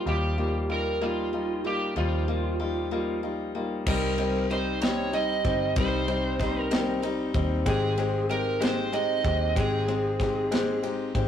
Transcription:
Already playing: steel-string acoustic guitar A#3 D#4
0.06 fingered electric bass D#2, steel-string acoustic guitar F3 G4, grand piano G3 D#4 F4, electric slide guitar G4
0.37 grand piano G3 D#4 F4, steel-string acoustic guitar A#3
0.69 grand piano G3 D#4 F4, steel-string acoustic guitar G4, electric slide guitar A#4
1.01 grand piano G3 D#4 F4, steel-string acoustic guitar A#3, electric slide guitar F4
1.33 grand piano G3 D#4 F4, steel-string acoustic guitar D#4
1.64 grand piano G3 D#4 F4, steel-string acoustic guitar A#3, electric slide guitar G4
1.96 fingered electric bass D#2, steel-string acoustic guitar F3 G4, grand piano G3 D#4 F4, electric slide guitar F4
2.28 grand piano G3 D#4 F4, steel-string acoustic guitar A#3
2.60 grand piano G3 D#4 F4, steel-string acoustic guitar G4
2.91 grand piano G3 D#4 F4, steel-string acoustic guitar A#3
3.23 grand piano G3 D#4 F4, steel-string acoustic guitar D#4
3.55 grand piano G3 D#4 F4, steel-string acoustic guitar A#3
3.86 fingered electric bass C2, grand piano G3 C4 D#4, steel-string acoustic guitar G3, electric slide guitar A#4, kick, crash
4.18 grand piano G3 C4 D#4, steel-string acoustic guitar C4, ride
4.50 grand piano G3 C4 D#4, steel-string acoustic guitar D#4, electric slide guitar C5, ride
4.82 grand piano G3 C4 D#4, electric slide guitar C#5, snare, ride
5.12 grand piano G3 C4 D#4, steel-string acoustic guitar D#4, electric slide guitar D#5, ride
5.44 fingered electric bass G1, grand piano G3 C4 D#4, steel-string acoustic guitar C4, kick, ride
5.76 fingered electric bass C2, steel-string acoustic guitar G3, grand piano G3 C4 D#4, electric slide guitar C5, kick, ride
6.08 grand piano G3 C4 D#4, steel-string acoustic guitar C4, ride
6.39 grand piano G3 C4 D#4, steel-string acoustic guitar D#4, kick, snare, ride
6.61 electric slide guitar A#4
6.71 grand piano G3 C4 D#4, steel-string acoustic guitar C4, snare, ride
7.02 grand piano G3 C4 D#4, steel-string acoustic guitar D#4, ride
7.34 fingered electric bass D#2, grand piano G3 C4 D#4, steel-string acoustic guitar C4, kick, ride
7.66 fingered electric bass G#1, grand piano G#3 C4 G4, electric slide guitar G#4, kick, ride
7.97 grand piano G#3 C4 G4, steel-string acoustic guitar C4, ride
8.29 grand piano G#3 C4 G4, steel-string acoustic guitar D#4, electric slide guitar A#4, ride
8.60 grand piano G#3 C4 G4, steel-string acoustic guitar C4, electric slide guitar C5, snare, ride
8.92 grand piano G#3 C4 G4, steel-string acoustic guitar D#4, electric slide guitar D#5, ride
9.23 fingered electric bass D#2, grand piano G#3 C4 G4, steel-string acoustic guitar C4, kick, ride
9.55 fingered electric bass G#1, grand piano G#3 C4 G4, electric slide guitar G#4, kick, ride
9.87 grand piano G#3 C4 G4, steel-string acoustic guitar C4, ride
10.19 grand piano G#3 C4 G4, steel-string acoustic guitar D#4, kick, snare, ride
10.51 grand piano G#3 C4 G4, steel-string acoustic guitar C4, snare, ride
10.83 grand piano G#3 C4 G4, steel-string acoustic guitar D#4, ride
11.14 fingered electric bass G#1, grand piano G#3 C4 G4, steel-string acoustic guitar C4, kick, ride

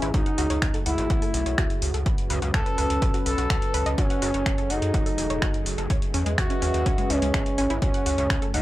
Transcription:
Already playing: synth drone F#2, analog synth pad C#4 G#4 B4 D#5 E5
0.02 analog synth bass G#1, synth arpeggio sound E4, closed hi-hat
0.14 analog synth bass C#2, analog synth pad A3 F#4, analog synth lead D#4, synth arpeggio sound F#4, kick, closed hi-hat
0.26 synth arpeggio sound F#5, closed hi-hat
0.38 analog synth bass C#2, synth arpeggio sound F#4, open hi-hat
0.50 analog synth bass C#2, synth arpeggio sound C#5, closed hi-hat
0.62 analog synth bass C#2, finger snap, kick, closed hi-hat
0.74 synth arpeggio sound A4, closed hi-hat
0.86 analog synth bass C#2, analog synth lead E4, synth arpeggio sound F#5, open hi-hat
0.98 analog synth bass G#1, closed hi-hat
1.10 analog synth bass B1, synth arpeggio sound F#5, kick, closed hi-hat
1.22 synth arpeggio sound A4, open hi-hat
1.34 analog synth bass B1, open hi-hat
1.46 analog synth bass B1, synth arpeggio sound C#5, closed hi-hat
1.58 analog synth bass C#2, synth arpeggio sound F#4, finger snap, kick, closed hi-hat
1.70 closed hi-hat
1.82 analog synth bass C#2, open hi-hat
1.94 analog synth bass C#2, synth arpeggio sound A4, closed hi-hat
2.06 analog synth bass B1, analog synth pad C#4 B4, synth arpeggio sound B5, kick, closed hi-hat
2.18 closed hi-hat
2.30 analog synth bass C#2, synth arpeggio sound B4, open hi-hat
2.42 analog synth bass C#2, synth arpeggio sound F#4, closed hi-hat
2.54 analog synth bass C#2, analog synth lead A4, finger snap, kick, closed hi-hat
2.66 synth arpeggio sound B4, closed hi-hat
2.78 analog synth bass C#2, synth arpeggio sound B4, open hi-hat
2.90 analog synth bass C#2, closed hi-hat
3.02 analog synth bass B1, synth arpeggio sound B4, kick, closed hi-hat
3.14 synth arpeggio sound F#4, closed hi-hat
3.26 analog synth bass B1, analog synth lead A4, synth arpeggio sound B4, open hi-hat
3.38 analog synth bass B1, synth arpeggio sound F#4, closed hi-hat
3.50 analog synth bass C#2, synth arpeggio sound F#4, finger snap, kick, closed hi-hat
3.62 closed hi-hat
3.74 analog synth bass C#2, synth arpeggio sound B4, open hi-hat
3.86 analog synth bass C#2, synth arpeggio sound D#5, closed hi-hat
3.98 analog synth bass F#1, analog synth pad A3 F#4 G#4, analog synth lead C#4, synth arpeggio sound F#4, kick, closed hi-hat
4.10 synth arpeggio sound F#5, closed hi-hat
4.22 analog synth bass F#1, synth arpeggio sound F#4, open hi-hat
4.34 analog synth bass F#1, synth arpeggio sound C#5, closed hi-hat
4.46 analog synth bass F#1, finger snap, kick, closed hi-hat
4.58 synth arpeggio sound A4, closed hi-hat
4.70 analog synth bass F#1, analog synth lead D#4, synth arpeggio sound F#5, open hi-hat
4.82 analog synth bass F#2, closed hi-hat
4.94 analog synth bass E1, synth arpeggio sound F#5, kick, closed hi-hat
5.06 synth arpeggio sound A4, open hi-hat
5.18 analog synth bass E1, open hi-hat
5.30 analog synth bass E1, synth arpeggio sound C#5, closed hi-hat
5.42 analog synth bass F#1, synth arpeggio sound F#4, finger snap, kick, closed hi-hat
5.54 closed hi-hat
5.66 analog synth bass F#1, open hi-hat
5.78 analog synth bass F#1, synth arpeggio sound A4, closed hi-hat
5.90 analog synth bass C#2, analog synth pad C#4 B4 D#5 E5, synth arpeggio sound C#5, kick, closed hi-hat
6.02 closed hi-hat
6.14 analog synth bass E2, synth arpeggio sound C#4, open hi-hat
6.26 analog synth bass E2, synth arpeggio sound G#3, closed hi-hat
6.38 analog synth bass D#2, analog synth lead F#4, finger snap, kick, closed hi-hat
6.50 synth arpeggio sound C#4, closed hi-hat
6.62 analog synth bass D#2, synth arpeggio sound C#4, open hi-hat
6.74 analog synth bass D#2, closed hi-hat
6.86 analog synth bass C#2, synth arpeggio sound C#4, kick, closed hi-hat
6.98 synth arpeggio sound G#3, closed hi-hat
7.10 analog synth bass C#2, analog synth lead C#4, synth arpeggio sound C#4, open hi-hat
7.22 analog synth bass C#2, synth arpeggio sound G#3, closed hi-hat
7.34 analog synth bass G#1, synth arpeggio sound G#3, finger snap, kick, closed hi-hat
7.46 closed hi-hat
7.58 analog synth bass G#1, synth arpeggio sound C#4, open hi-hat
7.70 analog synth bass G#1, synth arpeggio sound E4, closed hi-hat
7.82 analog synth bass C#2, analog synth pad A3 F#4, analog synth lead C#4, synth arpeggio sound F#4, kick, closed hi-hat
7.94 synth arpeggio sound F#5, closed hi-hat
8.06 analog synth bass C#2, synth arpeggio sound F#4, open hi-hat
8.18 analog synth bass C#2, synth arpeggio sound C#5, closed hi-hat
8.30 analog synth bass C#2, finger snap, kick, closed hi-hat
8.42 synth arpeggio sound A4, closed hi-hat
8.54 analog synth bass C#2, analog synth lead D#4, synth arpeggio sound F#5, open hi-hat

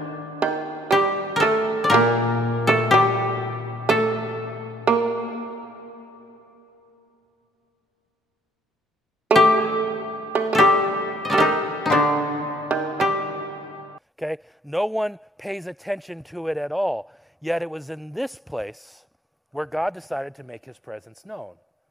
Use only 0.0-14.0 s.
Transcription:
Already playing: shamisen D3, koto D#3 D4
0.42 shamisen D#3
0.91 shamisen G3, koto G4
1.36 koto A4 A#4
1.42 shamisen A3
1.84 koto D5
1.90 koto A#2 A#4
1.94 shamisen A#3
2.67 shamisen A3, koto A4
2.91 shamisen G3, koto G4
3.54 koto D#4
3.89 shamisen A3, koto A4
4.87 shamisen A#3
9.31 shamisen A3
9.36 koto G4
9.57 koto G#4
9.70 koto A4
9.82 shamisen G#3
9.94 shamisen G3
10.35 shamisen A3
10.53 shamisen A3, koto A4
10.58 shamisen G3, koto G4
11.25 koto D#5
11.30 koto A4 A#4 D5
11.34 shamisen G3, koto G4
11.38 shamisen D#3, koto D#4
11.86 koto D#4
11.90 koto D3 D4, shamisen D3
12.71 shamisen D#3
13.00 shamisen G3, koto G4

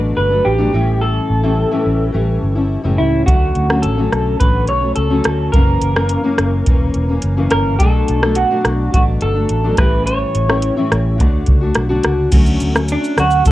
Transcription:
Already playing: fingered electric bass A1, steel-string acoustic guitar B2 F#3 A3 D4
0.17 fingered electric bass G1, clean electric guitar B4
0.30 steel-string acoustic guitar F#3 A3 D4
0.45 fingered electric bass A1, clean electric guitar G4
0.58 steel-string acoustic guitar B2 F#3 A3 D4
0.72 fingered electric bass A1, steel-string acoustic guitar A2 E3 G3 C#4 E4
1.02 clean electric guitar A4
1.30 fingered electric bass A1
1.43 steel-string acoustic guitar A2 E3 G3 C#4 E4
1.71 steel-string acoustic guitar A2 E3 G3 C#4 E4
1.86 fingered electric bass A1
2.12 fingered electric bass A1, steel-string acoustic guitar E3 G3 C#4 E4
2.43 fingered electric bass G1
2.55 steel-string acoustic guitar G3 C#4 E4
2.84 fingered electric bass F#1, steel-string acoustic guitar A2 E3 G3 C#4 E4
2.98 fingered electric bass C#2, clean electric guitar E4
3.26 fingered electric bass D2, steel-string acoustic guitar D3 F#3 A3 C#4, clean electric guitar F#4, kick, closed hi-hat
3.55 fingered electric bass D2, closed hi-hat
3.69 steel-string acoustic guitar D3 F#3 A3 C#4, cross-stick
3.82 fingered electric bass A1, clean electric guitar A4, closed hi-hat
3.97 steel-string acoustic guitar D3 F#3 A3 C#4
4.12 fingered electric bass B1, cross-stick, closed hi-hat
4.39 fingered electric bass A1, steel-string acoustic guitar D3 F#3 A3 C#4, clean electric guitar B4, kick, closed hi-hat
4.68 fingered electric bass B1, clean electric guitar C#5, closed hi-hat
4.81 steel-string acoustic guitar F#3 A3 C#4
4.96 fingered electric bass C#2, clean electric guitar A4, closed hi-hat
5.10 steel-string acoustic guitar D3 F#3 A3 C#4
5.24 fingered electric bass D2, cross-stick, closed hi-hat
5.52 fingered electric bass F#1, steel-string acoustic guitar F#2 C#3 E3 A#3 C#4, clean electric guitar A#4, kick, closed hi-hat
5.82 fingered electric bass F#1, closed hi-hat
5.96 steel-string acoustic guitar F#2 C#3 E3 A#3 C#4, cross-stick
6.09 closed hi-hat
6.24 steel-string acoustic guitar F#2 C#3 E3 A#3 C#4
6.38 fingered electric bass F#1, cross-stick, closed hi-hat
6.66 fingered electric bass E1, steel-string acoustic guitar C#3 E3 A#3 C#4, kick, closed hi-hat
6.94 fingered electric bass E1, closed hi-hat
7.09 steel-string acoustic guitar E3 A#3 C#4
7.22 fingered electric bass F#1, closed hi-hat
7.37 steel-string acoustic guitar F#2 C#3 E3 A#3 C#4
7.51 fingered electric bass G1, clean electric guitar A#4, cross-stick, closed hi-hat
7.79 fingered electric bass B1, steel-string acoustic guitar B2 F#3 A3 D4, clean electric guitar A4, kick, closed hi-hat
8.08 fingered electric bass B1, closed hi-hat
8.23 steel-string acoustic guitar B2 F#3 A3 D4, cross-stick
8.35 clean electric guitar F#4, closed hi-hat
8.51 steel-string acoustic guitar B2 F#3 A3 D4
8.65 fingered electric bass B1, cross-stick, closed hi-hat
8.92 fingered electric bass A1, steel-string acoustic guitar B2 F#3 A3 D4, clean electric guitar F#4, kick, closed hi-hat
9.21 fingered electric bass G1, clean electric guitar A4, closed hi-hat
9.35 steel-string acoustic guitar F#3 A3 D4
9.49 fingered electric bass A1, closed hi-hat
9.64 steel-string acoustic guitar B2 F#3 A3 D4
9.77 fingered electric bass A1, steel-string acoustic guitar A2 E3 G3 C#4 E4, clean electric guitar B4, kick, cross-stick, closed hi-hat
10.07 clean electric guitar C#5, closed hi-hat
10.35 fingered electric bass A1, closed hi-hat
10.49 steel-string acoustic guitar A2 E3 G3 C#4 E4, cross-stick
10.62 closed hi-hat
10.77 steel-string acoustic guitar A2 E3 G3 C#4 E4
10.92 fingered electric bass A1, cross-stick, closed hi-hat
11.18 fingered electric bass D2, steel-string acoustic guitar D3 A3 D4 F#4, kick, closed hi-hat
11.46 fingered electric bass C#2, kick, closed hi-hat
11.61 steel-string acoustic guitar A3 D4 F#4
11.75 fingered electric bass B1, cross-stick, closed hi-hat
11.89 steel-string acoustic guitar D3 A3 D4 F#4
12.04 fingered electric bass C#2, cross-stick, closed hi-hat
12.32 fingered electric bass D2, steel-string acoustic guitar D3 F#3 A3 C#4, kick, closed hi-hat, crash, shaker
12.46 shaker
12.60 fingered electric bass D2, closed hi-hat, shaker
12.74 steel-string acoustic guitar F#3 A3 C#4, cross-stick, shaker
12.89 clean electric guitar D4, closed hi-hat, shaker
13.04 shaker
13.16 fingered electric bass D2, steel-string acoustic guitar D3 F#3 A3 C#4, clean electric guitar F#4, cross-stick, closed hi-hat, shaker
13.31 shaker
13.46 fingered electric bass C#2, clean electric guitar A4, kick, closed hi-hat, shaker

